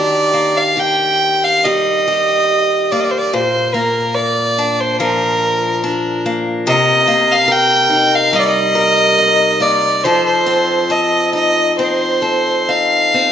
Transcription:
0.00 3.34 D#3 medium
0.00 3.18 D4 soft
0.00 0.76 G4 soft
0.00 0.59 D5 medium
0.34 2.92 A#3 soft
0.57 0.81 F5 medium
0.77 2.06 G4 soft
0.77 1.46 G5 medium
1.44 1.66 F5 medium
1.65 3.42 G3 medium
1.65 2.93 D#5 medium
2.08 3.33 G4 medium
2.92 3.74 A#3 soft
2.92 3.02 D5 medium
3.00 3.06 D#5 soft
3.04 3.13 D5 medium
3.11 3.20 C5 soft
3.18 3.35 D5 medium
3.33 6.66 A#2 medium
3.33 3.75 C5 medium
3.74 6.25 A#3 soft
3.74 4.16 A#4 medium
4.15 4.82 D5 medium
4.58 5.82 D4 medium
4.80 5.01 C5 medium
5.00 6.74 F3 medium
5.00 6.21 A#4 medium
5.84 6.75 D4 medium
6.26 7.07 A#3 medium
6.67 10.04 C3 medium
6.67 7.46 A#4 medium
6.67 7.33 D#5 medium
7.08 9.59 A#3 medium
7.32 7.53 F5 medium
7.48 8.74 A#4 medium
7.52 8.17 G5 medium
7.90 9.18 D#4 medium
8.15 8.37 F5 medium
8.33 10.04 G3 medium
8.33 8.41 D#5 medium
8.39 8.48 D5 medium
8.47 9.63 D#5 loud
8.75 10.04 A#4 medium
9.18 10.93 D#4 soft
9.60 10.12 A#3 soft
9.60 10.06 D5 medium
10.04 13.31 F3 medium
10.04 10.89 A4 medium
10.04 10.25 C5 medium
10.26 10.93 C5 medium
10.46 11.78 C4 soft
10.90 12.22 A4 soft
10.90 11.33 D#5 medium
11.33 12.68 D#4 soft
11.33 11.75 D#5 medium
11.79 13.14 C4 medium
11.79 12.70 C5 medium
12.22 13.31 A4 soft
12.69 13.31 D#4 soft
12.69 13.31 F5 medium
13.14 13.31 C4 soft

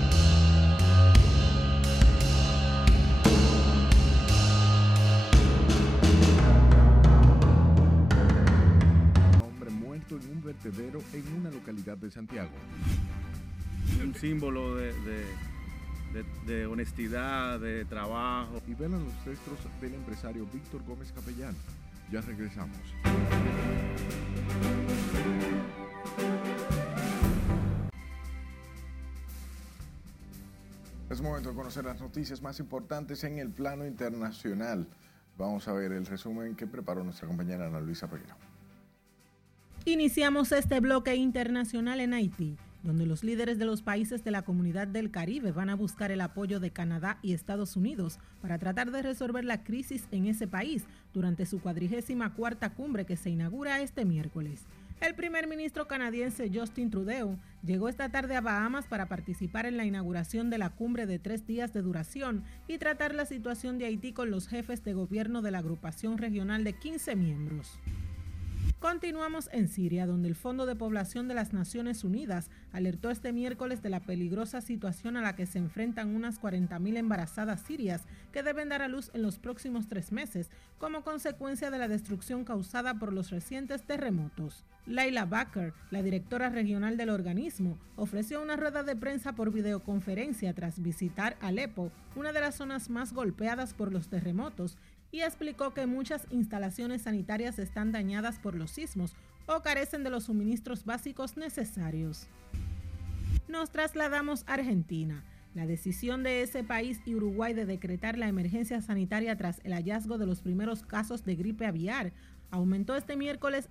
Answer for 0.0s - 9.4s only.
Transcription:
0.11 0.67 E2 medium
0.11 crash medium
0.79 1.09 F#2 medium
0.79 crash medium
1.15 2.02 C#2 medium
1.15 kick loud
1.15 crash medium
1.84 crash medium
2.02 kick medium
2.20 3.07 C#2 medium
2.20 crash medium
2.87 kick medium
2.87 crash medium
3.24 4.11 C#2 medium
3.24 snare loud
3.24 crash medium
3.91 kick medium
3.91 crash medium
4.28 5.16 G#2 medium
4.28 crash medium
4.96 crash medium
5.33 5.90 C#2 loud
5.33 kick loud
5.33 snare medium
5.69 snare medium
6.02 6.32 E2 medium
6.02 snare medium
6.21 snare medium
6.38 7.25 B1 medium
6.38 high tom medium
6.72 high tom medium
7.04 high tom medium
7.23 mid tom medium
7.42 7.99 E2 medium
7.42 mid tom medium
7.77 mid tom medium
8.11 8.41 C#2 medium
8.11 mid tom loud
8.29 mid tom medium
8.47 9.04 E2 loud
8.47 mid tom loud
8.81 floor tom medium
9.16 9.40 F#2 medium
9.16 floor tom loud
9.33 floor tom medium

